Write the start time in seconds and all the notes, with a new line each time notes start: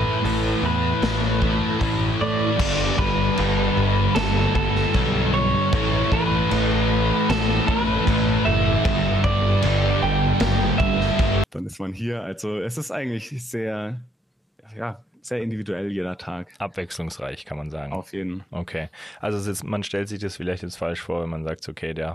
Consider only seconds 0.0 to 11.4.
Already playing: A2 E3 A3 B4
0.22 A1 A2 E3 A3, open hi-hat
0.61 E2 E3 A3
0.66 B4
1.02 A1, snare, open hi-hat
1.40 E3 A3, kick
1.78 A1 A2 E3 A3, kick, open hi-hat
2.21 A2 D5
2.57 G1 G2 D3 G3, kick, crash
2.97 G1 D3 G3 B4, kick
3.35 G1 G2 D3 G3, crash
3.77 G1
4.15 G1 A4, snare, crash
4.55 G1 D3 G3 A4, kick
4.75 snare
4.93 B1 G2 D3 G3, kick, crash
5.33 D3 G3 C#5
5.72 A1 A2 E3 A3, kick, crash
6.11 A1 E3 A3 B4, kick
6.49 A1 A2 E3 A3, crash
7.29 A1 A4, snare, crash
7.67 A1 E3 A3 B4, kick
8.06 A1 A2 E3 A3, kick, crash
8.45 F#1 E3 A3 E5
8.85 G1 G2 D3 G3, kick, crash
9.23 G1 D3 G3 D5, kick
9.62 G1 G2 D3 G3, crash
10.02 G1 G5
10.40 G1, snare, crash
10.78 G1 G3 E5, kick
10.82 D3
11.01 snare
11.18 G1 G2 D3 G3, kick, crash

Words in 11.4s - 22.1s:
dann ist man hier. Also es ist eigentlich sehr, ja, sehr individuell jeder Tag. Abwechslungsreich, kann man sagen. Auf jeden Fall. Okay. Also ist, man stellt sich das vielleicht jetzt falsch vor, wenn man sagt, okay, der